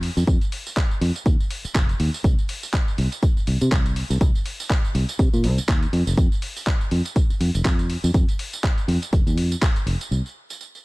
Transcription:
0.03 open hi-hat
0.17 F2, tambourine
0.27 F2, kick, closed hi-hat, tambourine
0.41 closed hi-hat, tambourine
0.52 open hi-hat
0.66 tambourine
0.77 kick, clap, closed hi-hat, tambourine
0.91 tambourine
1.01 F2, open hi-hat
1.16 closed hi-hat, tambourine
1.26 D#2, kick, closed hi-hat, tambourine
1.40 tambourine
1.50 open hi-hat
1.64 muted fingered electric bass stroke, closed hi-hat, tambourine
1.75 F1, kick, clap, closed hi-hat, tambourine
1.89 closed hi-hat, tambourine
2.00 D#2, open hi-hat
2.14 tambourine
2.24 C2, kick, closed hi-hat, tambourine
2.39 tambourine
2.49 open hi-hat
2.63 tambourine
2.73 kick, clap, closed hi-hat
2.88 tambourine
2.98 C2, open hi-hat
3.12 closed hi-hat, tambourine
3.23 kick, closed hi-hat, tambourine
3.37 muted fingered electric bass stroke, tambourine
3.47 C2, open hi-hat
3.61 C3, closed hi-hat, tambourine
3.72 C2, kick, clap, closed hi-hat, tambourine
3.86 closed hi-hat, tambourine
3.96 open hi-hat
4.10 C2, tambourine
4.21 C2, kick, closed hi-hat, tambourine
4.35 tambourine
4.46 open hi-hat
4.60 tambourine
4.70 kick, clap, closed hi-hat
4.84 tambourine
4.95 C2, open hi-hat
5.09 closed hi-hat, tambourine
5.19 C3, kick, closed hi-hat, tambourine
5.33 A#2, tambourine
5.44 C2, open hi-hat
5.58 muted fingered electric bass stroke, closed hi-hat, tambourine
5.68 D#2, kick, clap, closed hi-hat
5.83 closed hi-hat, tambourine
5.93 F2, open hi-hat
6.07 F1, tambourine
6.17 F2, kick, closed hi-hat, tambourine
6.32 tambourine
6.42 open hi-hat
6.56 tambourine
6.67 kick, clap, closed hi-hat, tambourine
6.81 tambourine
6.91 F2, open hi-hat
7.05 closed hi-hat, tambourine
7.16 kick, closed hi-hat, tambourine
7.30 muted fingered electric bass stroke, tambourine
7.40 F2, open hi-hat
7.55 F1, closed hi-hat, tambourine
7.65 F2, kick, clap, closed hi-hat, tambourine
7.79 closed hi-hat, tambourine
7.90 open hi-hat
8.04 F2, tambourine
8.14 F2, kick, closed hi-hat, tambourine
8.28 closed hi-hat, tambourine
8.39 open hi-hat
8.53 closed hi-hat, tambourine
8.64 kick, clap, closed hi-hat, tambourine
8.78 closed hi-hat, tambourine
8.88 F2, open hi-hat
9.02 closed hi-hat, tambourine
9.13 F1, kick, closed hi-hat, tambourine
9.27 D#2, closed hi-hat, tambourine
9.37 F2, open hi-hat
9.52 closed hi-hat, tambourine
9.62 kick, clap, closed hi-hat, tambourine
9.76 closed hi-hat, tambourine
9.86 F1, open hi-hat
10.01 closed hi-hat, tambourine
10.11 C2, tambourine
10.26 tambourine
10.50 tambourine
10.61 tambourine
10.75 tambourine

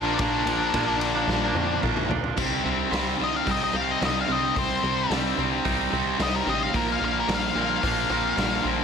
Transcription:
Already playing: A#1 A#2 F3 A#3 D4 D5
0.06 F3 A#3 D4
0.19 A#1 A#2 F3 A#3 D4 D5, kick, ride
0.45 A#1 A#2 F3 A#3 D4, ride
0.61 F3 A#3 D4
0.74 A#1 A#2 F3 A#3 D4, kick, ride
1.01 muted clean electric guitar stroke, ride
1.15 F3 A#3 D4
1.27 A#1, snare
1.42 F3 A#3 D4
1.54 F2 A#2 F3 A#3 D4, high tom
1.81 A#1 A#2 F3 A#3 D4, kick, mid tom
1.96 F3 A#3 D4, mid tom
2.09 B1 A#2 F3 A#3 D4, floor tom
2.23 F3 A#3 D4, floor tom
2.36 C2 C3 G3 C4, kick, crash
2.64 C2 C3 G3 C4
2.89 C2 C3 G3 C4, open hi-hat
2.94 snare
3.18 C2 C3 G3 C4
3.24 D#5
3.36 F5
3.46 C2 C3 G3 C4 D#4, kick, open hi-hat
3.51 D#5
3.64 D#5
3.72 C2 C3 G3 C4 F5
3.91 D#5
4.00 C2 C3 G3 C4, snare, open hi-hat
4.05 D#5
4.21 F5
4.27 C2 C3 G3 C4
4.32 D#5
4.55 C2 C3 G3 C4 C5, kick, open hi-hat
4.83 C2 C3 G3 C4
5.09 C2 C3 G3 C4, snare, open hi-hat
5.36 C2 C3 G3 C4
5.64 C2 C3 G3 C4 D#4, kick, open hi-hat
5.91 C2 C3 G3 C4
6.18 C2 C3 G3 C4, snare, open hi-hat
6.22 D#5
6.36 A#4
6.45 A1 C3 G3 C4
6.49 D#5
6.63 F5
6.72 A#1 A#2 F3 A#3 A#4, kick, open hi-hat
6.92 F5
6.99 A#1 A#2 D3 F3 A#3
7.05 F5
7.20 A#4
7.27 A#1 A#2 F3 A#3, snare, open hi-hat
7.35 F5
7.55 A#1 A#2 F3 A#3 C4
7.62 F5
7.83 A#1 A#2 F3 A#3 D4, kick, open hi-hat
8.10 A#1 A#2 F3 A#3 C4
8.37 A#1 A#2 D3 F3, snare, open hi-hat
8.41 A#3
8.63 A#1 A#2 F3 C4
8.67 F3 A#3

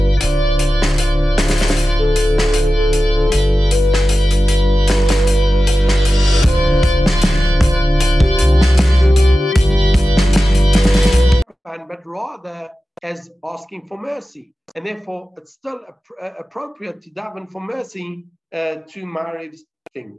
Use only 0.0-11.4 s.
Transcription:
Already playing: G1 G3 D4 F4 B4
0.17 D3 D4, closed hi-hat
0.22 D1 F4 C5 D5
0.59 closed hi-hat
0.82 snare
0.98 closed hi-hat
1.38 snare, closed hi-hat
1.48 snare, closed hi-hat
1.58 snare, closed hi-hat
1.68 snare, closed hi-hat
1.77 closed hi-hat
1.99 A4
2.16 closed hi-hat
2.38 snare
2.54 closed hi-hat
2.76 A4
2.93 closed hi-hat
3.15 A4
3.29 G1 G3 D4, closed hi-hat
3.35 F4 B4
3.71 B4, closed hi-hat
3.94 snare
4.09 closed hi-hat
4.31 B4, closed hi-hat
4.48 closed hi-hat
4.88 snare, closed hi-hat, reverse cymbal
5.09 snare, closed hi-hat
5.27 closed hi-hat
5.67 closed hi-hat
5.88 snare
6.05 closed hi-hat
6.41 D1 D3 D4, kick, closed hi-hat, impact
6.45 F4 C5
6.83 kick, closed hi-hat
7.06 snare
7.22 snare, closed hi-hat
7.61 kick, closed hi-hat
8.01 closed hi-hat
8.20 G4, kick
8.39 C2, closed hi-hat
8.61 snare
8.77 snare, closed hi-hat
9.00 G4
9.16 D3 D4 F4 C5, closed hi-hat
9.39 G4
9.52 G1 G3 D4, kick, closed hi-hat
9.58 F4 B4
9.94 B4, kick, closed hi-hat
10.17 snare
10.33 snare, closed hi-hat
10.55 B4, closed hi-hat
10.73 snare, closed hi-hat
10.84 snare, closed hi-hat
10.94 snare, closed hi-hat
11.03 snare, closed hi-hat
11.12 B1, closed hi-hat
11.32 kick

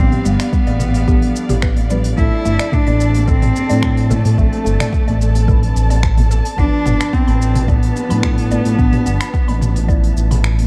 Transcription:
Already playing: F3 G3 B3 C4 G4 D5 F5
0.00 D4 G4
0.12 mid tom, open hi-hat, djembe tone
0.25 G1 G3 B3, shaker
0.40 D5, finger snap, open hi-hat, shaker
0.53 G3, kick, shaker
0.67 A1 D5, open hi-hat, djembe slap, djembe bass
0.79 mid tom, djembe tone, shaker
0.94 open hi-hat, djembe slap, djembe tone, shaker
1.06 F3 G3 B3 D4 G4, kick, shaker
1.10 A4
1.22 open hi-hat
1.36 shaker
1.49 A1 G4, mid tom, open hi-hat, djembe slap, djembe tone, shaker
1.62 B4, finger snap, kick, shaker
1.77 open hi-hat, djembe bass
1.90 F3 G3 B3 D4 B4, djembe slap, shaker
2.04 open hi-hat, shaker
2.16 A1 F3 A3 C4 D4 E4 A4 A5, kick, shaker
2.20 A4
2.45 G1 A3, shaker
2.59 D5, finger snap, open hi-hat, shaker
2.72 A3 D4, kick, mid tom, shaker
2.87 A1 D5, open hi-hat, djembe slap, djembe bass
3.00 shaker
3.14 open hi-hat, djembe slap, djembe tone, shaker
3.28 C4 A4, kick, shaker
3.42 mid tom, open hi-hat
3.56 djembe tone, shaker
3.68 A2 F3 A3 C4 D4 D5, open hi-hat, shaker
3.73 A4
3.83 finger snap, kick, shaker
3.97 open hi-hat
4.10 A3 A4, mid tom, djembe bass, shaker
4.25 A2, open hi-hat, djembe slap, shaker
4.37 A1 F3 A3 C4 D4, kick, shaker
4.41 A4
4.53 open hi-hat, djembe tone
4.65 G1 A3, shaker
4.80 D5, finger snap, mid tom, open hi-hat, shaker
4.93 A3, kick, shaker
5.08 A1 D5, open hi-hat, djembe slap, djembe bass
5.20 djembe tone, shaker
5.35 open hi-hat, djembe slap, djembe tone, shaker
5.46 F3 A3 C4 D4 A4, kick, mid tom, shaker
5.50 B4
5.63 open hi-hat
5.76 A1, shaker
5.89 D5, open hi-hat, djembe slap, djembe tone, shaker
6.03 finger snap, kick, shaker
6.18 mid tom, open hi-hat, djembe bass
6.31 A4, djembe slap, shaker
6.45 open hi-hat, shaker
6.57 A1 F3 B3 D4 B4, kick, shaker
6.86 G1 B3, mid tom, shaker
7.00 B5, finger snap, open hi-hat, shaker
7.13 B3 C4, kick, shaker
7.27 A1 B5, open hi-hat, djembe slap, djembe bass
7.42 shaker
7.55 mid tom, open hi-hat, djembe slap, djembe tone, shaker
7.68 B3 D5, kick, shaker
7.83 open hi-hat
7.96 djembe tone, shaker
8.09 A2 F3 B3 D4 B5, open hi-hat, shaker
8.23 finger snap, kick, mid tom, shaker
8.38 open hi-hat
8.51 D5, djembe bass, shaker
8.65 A2, open hi-hat, djembe slap, shaker
8.77 A1 F3 B3 D4, kick, shaker
8.93 mid tom, open hi-hat, djembe tone
9.06 G1 B3, shaker
9.20 B5, finger snap, open hi-hat, shaker
9.34 B3, kick, shaker
9.48 A1 B5, open hi-hat, djembe slap, djembe bass
9.61 mid tom, djembe tone, shaker
9.76 open hi-hat, djembe slap, djembe tone, shaker
9.87 F3 B3 D5, kick, shaker
9.91 E4
10.04 open hi-hat
10.17 A1, shaker
10.31 B5, mid tom, open hi-hat, djembe slap, djembe tone, shaker
10.44 finger snap, shaker
10.59 open hi-hat, djembe bass

